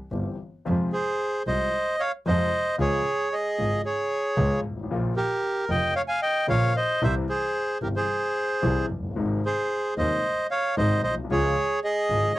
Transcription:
0.11 G1 G2 E3 G3 C4 G4
0.65 F2 C3 F3 G#3 F4
0.93 G#4 C5
1.46 C2 C3 F3 G#3 F4 C5 D#5
2.00 C#5 F5
2.26 F2 C3 F3 G#3 F4 C5 D#5
2.78 C#2 C#3 F3 G#3 F4 G#4 C#5
3.32 G#4 D#5
3.58 G#1 G#2 C#3 F3 G#3 F4
3.85 G#4 C#5
4.37 C#2 C#3 F3 G#3 F4
4.64 G#1
4.70 G1
4.77 G#1
4.83 A1
4.90 A#1 A#2 C#3 F3 A#3 F4
5.16 G4 A#4
5.68 F1 F2 C#3 F3 A#3 F4 D#5 G5
5.96 C#5 F5
6.08 F5 G#5
6.22 D#5 G5
6.47 A#1 A#2 C#3 F3 A#3 F4 C#5 F5
6.77 C5 D#5
7.02 C2 C3 E3 G3 E4 C5 E5
7.29 G#4 C5
7.81 G1 G2 C3 E3 G3 E4 G4 A#4
7.96 G#4 C5
8.62 C2 C3 E3 G3 E4
8.90 F#1
8.97 F1
9.03 F#1
9.10 G1
9.16 G#1 G#2 C3 D#3 G#3 D#4
9.46 G#4 C5
9.96 D#1 D#2 C3 D#3 G#3 D#4 C5 D#5
10.51 C#5 F5
10.77 G#1 G#2 C3 D#3 G#3 D#4 C5 D#5
11.03 B1 C5 D#5
11.10 A#1
11.17 B1
11.24 C2
11.30 C#2 C#3 F3 G#3 F4 G#4 C#5
11.84 G#4 D#5
12.10 G#1 G#2 C#3 F3 G#3 F4

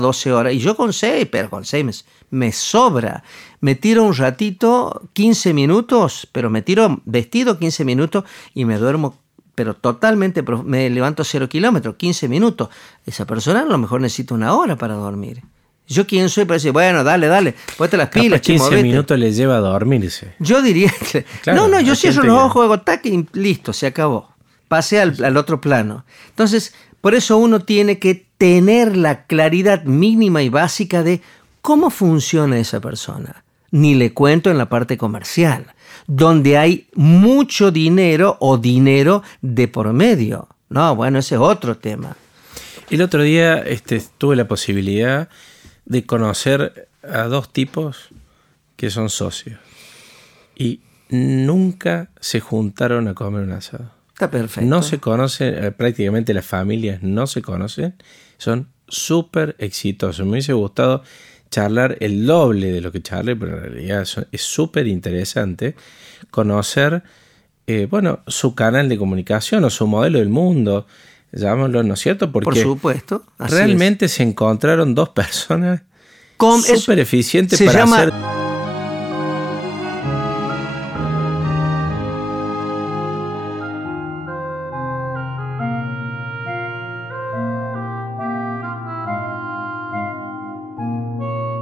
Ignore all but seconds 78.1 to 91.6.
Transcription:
Already playing: G#2 D#3 C4 D#4 D#5 G#5
78.20 G#2 D#4 F#4 C5 G#5
78.43 D#4
78.65 D#4 F#4 D#5 F#5 G#5
78.88 D#4
79.10 D#3 D#4 F#4 C5 G#5
79.33 D#4
79.56 F#4 F5
79.79 D#4 F#4
80.02 C#2 C#3 C#4 E4 G#4 E5 G#5
80.25 C#4
80.48 E4 A#4
80.71 C#4
80.94 D#2 D#3 C4 D#4 G#4 C5 G#5
81.18 D#4 G#4
81.41 D#2 D#3 C#4 D#4 G4 D#5 A#5
81.66 D#4 A#4
81.89 G#1 G#2 C4 D#4 G#4 C5 G#5
82.14 C4
82.38 D#4
82.63 C4
82.86 D#3 F4
83.10 C4
83.35 D#4
83.60 C4 F5
83.84 F2 F4 G#5
84.05 C4
84.27 F4 C5
84.49 G#4
84.71 C3 C4 C5 G#5
84.93 C4
85.15 F4 A#4
85.36 G#4
85.58 A#2 A#3 A#4 F5
85.80 C#4
86.01 F4
86.23 A#4
86.44 F3 F4 F5
86.65 C#4
86.88 F4
87.10 A#4 C5
87.32 A#2 A#3 E5
87.53 C4
87.74 E4 G4
87.97 G4
88.18 A#2 A#3 G4 E5
88.40 C4
88.62 E4 F4
88.83 E4 G4
89.04 G#2 G#3 F4 F5
89.26 C4
89.48 F4
89.70 G#4
89.91 G#2 G#3 F5
90.12 C4
90.34 F4
90.55 G#4
90.77 A#2 A#3 G#5
90.99 A#3
91.20 F4 C#5
91.41 G#4

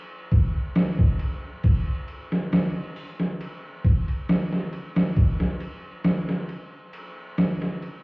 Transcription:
0.31 kick, ride
0.75 snare, ride
0.99 kick
1.19 ride
1.64 kick, ride
2.08 ride
2.32 snare
2.53 snare, ride
2.96 open hi-hat
3.20 snare
3.41 ride
3.85 kick, ride
4.08 ride
4.29 snare, ride
4.53 snare
4.73 ride
4.96 snare, ride
5.16 kick, ride
5.40 snare
5.60 ride
6.04 snare, ride
6.29 snare
6.49 ride
6.93 ride
7.38 snare, ride
7.62 snare
7.83 ride

